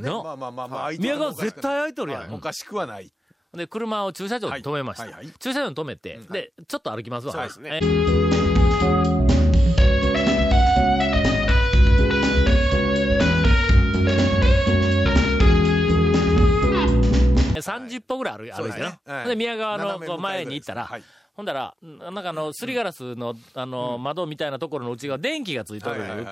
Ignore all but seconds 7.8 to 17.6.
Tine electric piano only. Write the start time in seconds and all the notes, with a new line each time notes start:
Already playing: G#3 C#4 F#4 A#4
8.07 G#3 C#4 F#4 B4
8.57 G#5
8.81 G#3 C#4 F#4 C#5 F#5
9.20 E5
9.30 C#5
9.78 G#3 C#4 F#4 B4
10.02 G#3 C#4 F#4 B4
10.76 G#3 C#4 F#4 C#5
11.73 G#3 C#4 F#4 B4
11.98 G#3 C#4 F#4 G#4
12.72 G#3 C#4 F#4 B4
13.69 G#3 C#4 F#4 A#4
13.93 G#3 C#4 F#4 A#4
14.66 G#3 C#4 F#4 A#4
15.40 G#3 C#4 F#4 A#4
15.89 G#3 C#4 F#4 A#4
16.62 G#3 C#4 F#4 B4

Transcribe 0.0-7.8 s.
のまあまあまあまあ、宮川絶対空いとるやん。おかしくはない。で、車を駐車場に止めました。はいはい。はい駐車場に止めて、で、ちょっと歩きますわ。そうですね。